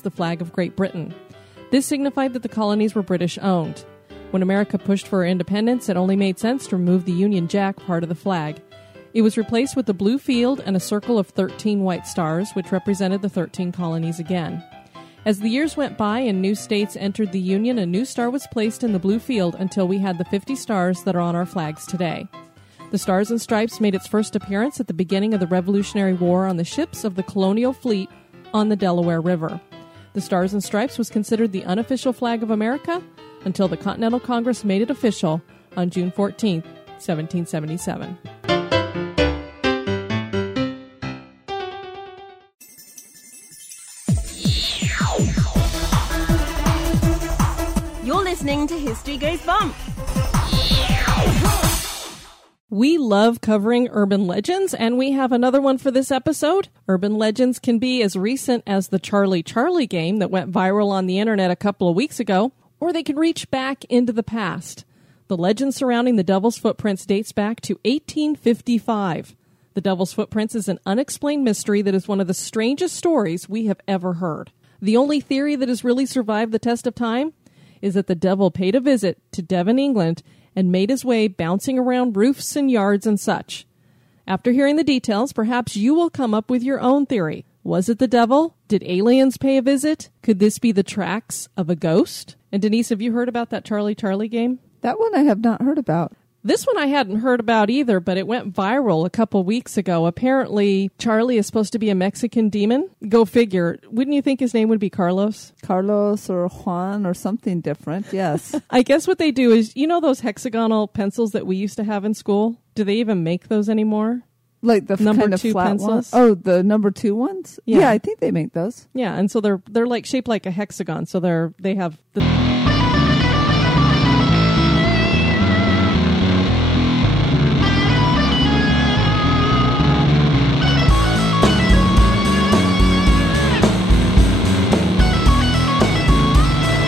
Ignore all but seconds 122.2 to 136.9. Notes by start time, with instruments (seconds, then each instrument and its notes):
Already playing: picked electric bass E1, distorted electric guitar E2 B2
122.39 distorted electric guitar E2 B2
122.65 picked electric bass G#1, distorted electric guitar E2 C#3, lead electric guitar D5
122.80 lead electric guitar B4
122.93 picked electric bass D2, distorted electric guitar E2 C#3, lead electric guitar D5
123.07 lead electric guitar D5
123.20 picked electric bass E1, distorted electric guitar E2 D3, lead electric guitar B4
123.33 lead electric guitar D5
123.48 picked electric bass A1, distorted electric guitar E2 D3, lead electric guitar D5
123.62 lead electric guitar B4
123.75 picked electric bass C#2, distorted electric guitar E2 C#3, lead electric guitar D5
123.89 lead electric guitar D5
124.02 picked electric bass B1, distorted electric guitar E2 C#3, lead electric guitar B4
124.20 lead electric guitar E5
124.29 picked electric bass A1, distorted electric guitar A2 E3
124.35 lead electric guitar E5
124.57 picked electric bass C#2, distorted electric guitar A2 E3
124.84 picked electric bass A1, distorted electric guitar A2 F#3
125.13 picked electric bass E2, distorted electric guitar A2 F#3
125.40 picked electric bass F#2, distorted electric guitar A2 G3
125.67 picked electric bass F#2, distorted electric guitar A2 G3
125.94 picked electric bass E2, distorted electric guitar A2 F#3
126.21 picked electric bass F#2, distorted electric guitar A2 F#3
126.48 picked electric bass E1, distorted electric guitar E2 B2
126.75 distorted electric guitar E2 B2
127.03 picked electric bass G#1, distorted electric guitar E2 C#3
127.31 picked electric bass D2, distorted electric guitar E2 C#3
127.57 picked electric bass E1, distorted electric guitar E2 D3
127.62 lead electric guitar G4
127.84 picked electric bass A1, distorted electric guitar E2 D3
127.90 lead electric guitar B4
128.13 picked electric bass C#2, distorted electric guitar E2 C#3, lead electric guitar D5
128.32 lead electric guitar B4
128.40 picked electric bass D2, distorted electric guitar E2 C#3
128.45 lead electric guitar G#4
128.68 picked electric bass C#2, distorted electric guitar E2 B2
128.96 picked electric bass G#1, distorted electric guitar E2 B2
129.24 picked electric bass E1, distorted electric guitar E2 C#3
129.51 picked electric bass B1, distorted electric guitar E2 C#3
129.79 picked electric bass C#2, distorted electric guitar E2 D3
130.07 picked electric bass D2, distorted electric guitar E2 D3
130.33 picked electric bass B1, distorted electric guitar E2 C#3
130.62 picked electric bass C#2, distorted electric guitar E2 C#3, lead electric guitar F#5
130.77 lead electric guitar E5
130.88 picked electric bass A1, distorted electric guitar A2 E3, lead electric guitar C#5, kick, open hi-hat
131.04 lead electric guitar F#5
131.16 distorted electric guitar A2 E3, lead electric guitar E5, open hi-hat
131.33 lead electric guitar C#5
131.42 picked electric bass C#2, distorted electric guitar A2 F#3, snare, open hi-hat
131.46 lead electric guitar F#5
131.59 lead electric guitar E5
131.69 picked electric bass F#1, distorted electric guitar A2 F#3, kick, open hi-hat
131.73 lead electric guitar C#5
131.97 picked electric bass A1, distorted electric guitar A2 G3, lead electric guitar C#5, kick, open hi-hat
132.25 picked electric bass D2, distorted electric guitar A2 G3, open hi-hat
132.52 picked electric bass F#2, distorted electric guitar A2 F#3, snare, open hi-hat
132.79 picked electric bass F#2, distorted electric guitar A2 F#3, kick, open hi-hat
133.06 picked electric bass F#2, distorted electric guitar A2 E3, kick, open hi-hat
133.34 picked electric bass C#2, distorted electric guitar A2 E3, open hi-hat
133.61 picked electric bass A1, distorted electric guitar A2 F#3, snare, open hi-hat
133.89 picked electric bass E2, distorted electric guitar A2 F#3, kick, open hi-hat
134.17 picked electric bass F#2, distorted electric guitar A2 G3, kick, open hi-hat
134.44 picked electric bass F#2, distorted electric guitar A2 G3, open hi-hat
134.71 picked electric bass E2, distorted electric guitar A2 F#3, snare, open hi-hat
134.98 picked electric bass D#2, distorted electric guitar A2 F#3, lead electric guitar F#5, kick, open hi-hat
135.13 lead electric guitar E5
135.26 picked electric bass E1, distorted electric guitar E2 B2, lead electric guitar C#5, kick, open hi-hat
135.41 lead electric guitar F#5
135.53 distorted electric guitar E2 B2, lead electric guitar E5, open hi-hat
135.68 lead electric guitar C#5
135.80 picked electric bass G#1, distorted electric guitar E2 C#3, lead electric guitar F#5, snare, open hi-hat
135.95 lead electric guitar E5
136.08 picked electric bass D2, distorted electric guitar E2 C#3, lead electric guitar C#5, kick, open hi-hat
136.34 picked electric bass E1, distorted electric guitar E2 D3, lead electric guitar E5, kick, open hi-hat
136.62 picked electric bass A1, distorted electric guitar E2 D3, open hi-hat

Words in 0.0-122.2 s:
the flag of Great Britain. This signified that the colonies were British owned. When America pushed for independence, it only made sense to remove the Union Jack part of the flag. It was replaced with a blue field and a circle of 13 white stars, which represented the 13 colonies again. As the years went by and new states entered the Union, a new star was placed in the blue field until we had the 50 stars that are on our flags today. The Stars and Stripes made its first appearance at the beginning of the Revolutionary War on the ships of the colonial fleet on the Delaware River. The Stars and Stripes was considered the unofficial flag of America until the Continental Congress made it official on June 14, 1777. Listening to History Goes Bump. We love covering urban legends, and we have another one for this episode. Urban legends can be as recent as the Charlie Charlie game that went viral on the internet a couple of weeks ago, or they can reach back into the past. The legend surrounding the Devil's Footprints dates back to 1855. The Devil's Footprints is an unexplained mystery that is one of the strangest stories we have ever heard. The only theory that has really survived the test of time is that the devil paid a visit to Devon, England, and made his way bouncing around roofs and yards and such. After hearing the details, perhaps you will come up with your own theory. Was it the devil? Did aliens pay a visit? Could this be the tracks of a ghost? And Denise, have you heard about that Charlie Charlie game? That one I have not heard about. This one I hadn't heard about either, but it went viral a couple weeks ago. Apparently, Charlie is supposed to be a Mexican demon. Go figure. Wouldn't you think his name would be Carlos? Carlos or Juan or something different, yes. I guess what they do is, you know, those hexagonal pencils that we used to have in school? Do they even make those anymore? Like the Number kind of two flat pencils? ones. Oh, the number two ones? Yeah. yeah, I think they make those. Yeah, and so they're they're like shaped like a hexagon, so they're they have the